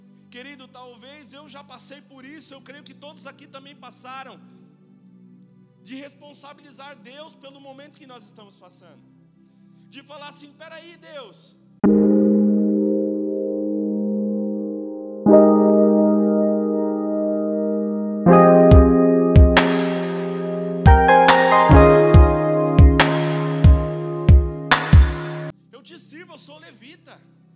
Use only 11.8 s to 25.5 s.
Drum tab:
CP |----------------|----------------|----x-------x---|----x-------x---|
BD |----------------|----------------|o--o------o---o-|o--o---o--o--o--|